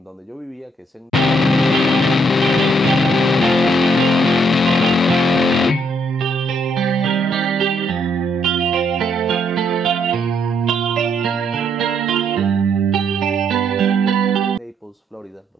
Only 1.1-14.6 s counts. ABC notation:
X:1
M:4/4
L:1/16
Q:1/4=107
K:Cdor
V:1 name="Clean electric guitar"
[C,E,G,CG]3 [G,CG] [C,E,G,CG]2 [E,G,CG]3 [G,CG] [E,G,CG]2 [C,E,G,CG]3 [G,CG] | [F,,C,F,A,CF]3 [F,A,CF] [F,,C,F,A,CF]2 [F,A,CF]3 [F,A,CF] [F,A,CF]2 [F,,C,F,A,CF]3 [F,A,CF] | C,4 G2 C2 G,2 E,2 G,2 G2 | F,,4 F2 C2 A,2 F,2 A,2 F2 |
B,,4 F2 D2 B,2 D,2 B,2 F2 | G,,4 G2 D2 =B,2 G,2 B,2 G2 |]
V:2 name="Distorted electric guitar"
[C,E,G,CG]2 [C,E,G,CG]2 [C,E,G,CG]2 [C,E,G,CG]2 [C,E,G,CG]2 [C,E,G,CG]2 [C,E,G,CG]2 [C,E,G,CG]2 | [F,A,CF]2 [F,A,CF]2 [F,A,CF]2 [F,A,CF]2 [F,A,CF]2 [F,A,CF]2 [F,A,CF]2 [F,A,CF]2 | z16 | z16 |
z16 | z16 |]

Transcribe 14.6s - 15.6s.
Naples, Florida, lo